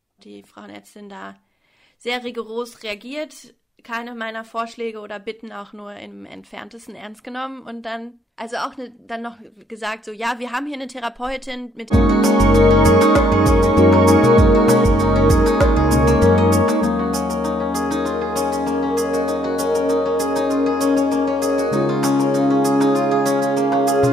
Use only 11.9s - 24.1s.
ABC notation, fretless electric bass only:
X:1
M:4/4
L:1/16
Q:1/4=98
K:Ebm
V:1 name="Fretless electric bass" clef=bass
G,, z2 G,,,3 G,, z2 G,,2 z G,,2 z2 | G,, z2 G,,,3 G,, z2 D,,2 z G,,2 z2 | z16 | z16 |
z16 |]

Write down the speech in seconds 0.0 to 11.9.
die Frauenärztin da sehr rigoros reagiert, keine meiner Vorschläge oder Bitten auch nur im entferntesten ernst genommen und dann also auch ne, dann noch gesagt so ja wir haben hier eine Therapeutin mit